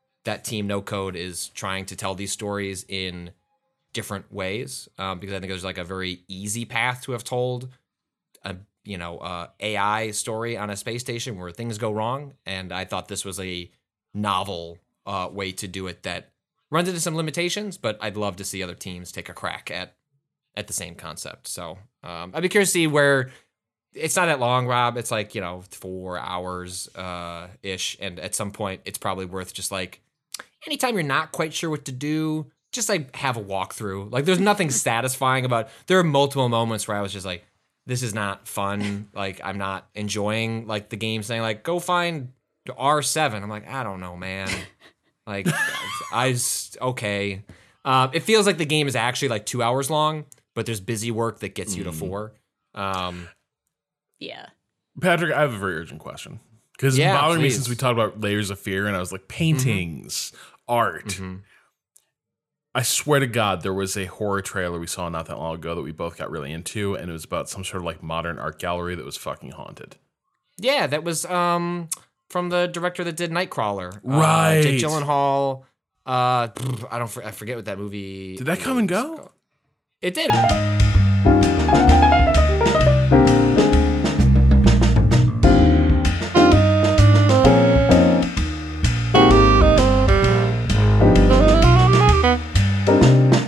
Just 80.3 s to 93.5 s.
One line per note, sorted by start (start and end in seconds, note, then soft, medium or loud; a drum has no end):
80.30 80.47 A#2 medium
80.30 snare soft
80.30 ride soft
80.37 80.45 G5 medium
80.44 80.49 F5 medium
80.49 80.94 G#2 medium
80.49 81.23 D#5 medium
80.49 hi-hat pedal medium
80.49 ride medium
80.80 kick medium
80.80 ride medium
80.94 81.40 G2 medium
81.25 81.69 D#3 medium
81.25 81.69 G3 medium
81.25 81.69 C#4 medium
81.25 81.69 F4 medium
81.25 kick soft
81.41 81.57 F2 medium
81.41 hi-hat pedal medium
81.41 ride medium
81.57 81.71 D#2 medium
81.57 snare soft
81.68 81.87 C#2 medium
81.68 82.31 D3 medium
81.68 81.78 G#5 medium
81.73 82.31 A#3 medium
81.73 82.32 C4 medium
81.73 82.31 F4 medium
81.73 snare soft
81.80 81.88 F#5 medium
81.87 82.33 D#2 loud
81.87 snare soft
81.87 ride medium
81.91 82.05 G5 medium
82.02 82.18 G#5 loud
82.12 82.23 F5 loud
82.19 kick medium
82.27 82.34 E5 medium
82.34 82.79 D2 loud
82.34 82.51 D#5 medium
82.34 hi-hat pedal medium
82.34 ride medium
82.49 82.64 G4 medium
82.61 82.70 A#4 medium
82.65 snare medium
82.65 ride medium
82.75 82.81 D#5 loud
82.79 83.24 C2 medium
82.79 ride medium
82.86 83.03 D5 medium
83.11 83.55 D3 medium
83.11 83.55 A#3 medium
83.11 83.55 C4 medium
83.11 83.55 G4 medium
83.25 83.55 A#1 medium
83.25 hi-hat pedal medium
83.25 ride medium
83.56 84.16 D3 medium
83.56 84.16 G#3 medium
83.56 84.16 C4 medium
83.56 84.17 G#4 medium
83.56 muted upright bass stroke soft
83.56 snare medium
83.56 ride soft
83.72 84.18 D2 medium
83.72 ride medium
84.04 snare medium
84.19 84.63 C2 medium
84.19 hi-hat pedal medium
84.19 high tom medium
84.36 high tom medium
84.51 high tom medium
84.64 85.10 A#1 loud
84.64 snare medium
84.81 snare medium
84.96 floor tom medium
85.11 85.27 B1 medium
85.11 snare medium
85.11 hi-hat pedal medium
85.27 85.43 A#1 medium
85.43 85.58 G#1 medium
85.43 86.02 D#2 medium
85.43 86.02 D3 medium
85.43 86.02 G3 medium
85.43 86.03 C4 medium
85.43 86.03 F4 medium
85.43 kick medium
85.43 crash medium
85.59 86.04 D#2 medium
85.90 kick medium
86.05 86.50 F2 medium
86.05 hi-hat pedal medium
86.05 ride medium
86.21 snare soft
86.35 86.50 D#3 medium
86.35 86.50 G3 medium
86.35 86.50 C4 medium
86.35 86.51 D4 medium
86.35 86.54 F4 medium
86.35 86.51 F4 medium
86.35 snare soft
86.35 ride soft
86.51 86.97 G2 medium
86.51 87.00 D#4 medium
86.51 ride medium
86.83 snare soft
86.98 87.43 G#2 medium
86.98 87.31 D4 medium
86.98 hi-hat pedal medium
86.98 ride medium
87.14 snare soft
87.29 87.48 C4 medium
87.29 snare soft
87.29 ride soft
87.43 87.89 A#2 medium
87.43 87.72 F3 medium
87.43 87.72 A#3 medium
87.43 87.73 C4 medium
87.43 87.73 C#4 medium
87.43 88.23 C#4 medium
87.43 87.73 G#4 medium
87.43 ride medium
87.76 kick soft
87.89 88.19 F2 medium
87.89 88.18 F3 medium
87.89 88.18 A#3 medium
87.89 88.18 C4 medium
87.89 88.19 C#4 medium
87.89 88.19 D#4 medium
87.89 hi-hat pedal medium
87.89 ride medium
88.22 muted upright bass stroke soft
88.22 ride medium
88.37 88.82 D#2 medium
88.37 ride medium
88.83 89.29 A#1 medium
88.83 hi-hat pedal medium
88.83 ride medium
89.14 89.73 D#3 medium
89.14 89.73 G#3 medium
89.14 89.74 A#3 medium
89.14 89.74 C4 medium
89.14 89.33 F#4 medium
89.14 89.74 G4 medium
89.14 ride soft
89.29 89.75 G#1 medium
89.29 89.63 G4 loud
89.29 ride medium
89.62 89.80 D#4 medium
89.62 kick medium
89.76 90.22 G1 medium
89.76 90.07 C4 medium
89.76 snare soft
89.76 hi-hat pedal medium
89.76 ride medium
90.08 90.51 G3 medium
90.08 kick medium
90.08 ride soft
90.22 90.68 A#1 medium
90.22 ride medium
90.69 91.15 G#1 medium
90.69 hi-hat pedal medium
90.69 ride medium
91.00 91.59 F3 medium
91.00 91.60 B3 medium
91.00 91.60 D4 medium
91.00 91.60 D#4 medium
91.00 91.60 G4 medium
91.15 91.61 G1 medium
91.15 ride medium
91.30 91.42 C4 medium
91.30 snare soft
91.40 91.56 D#4 medium
91.47 snare soft
91.54 91.66 E4 medium
91.62 92.07 B1 medium
91.62 91.77 F4 medium
91.62 hi-hat pedal medium
91.62 ride medium
91.75 91.89 F#4 medium
91.75 snare soft
91.88 92.02 G4 medium
91.93 snare soft
91.93 ride medium
92.00 92.14 G#4 medium
92.07 92.53 D#2 medium
92.07 ride medium
92.12 92.23 G4 medium
92.23 92.33 B3 medium
92.54 93.00 G2 medium
92.54 hi-hat pedal medium
92.54 ride medium
92.87 93.33 G3 medium
92.87 93.33 C4 medium
92.87 93.34 D4 medium
92.87 93.33 D#4 medium
92.87 93.34 A#4 medium
92.87 ride soft
93.01 93.31 C3 medium
93.01 snare loud
93.32 snare loud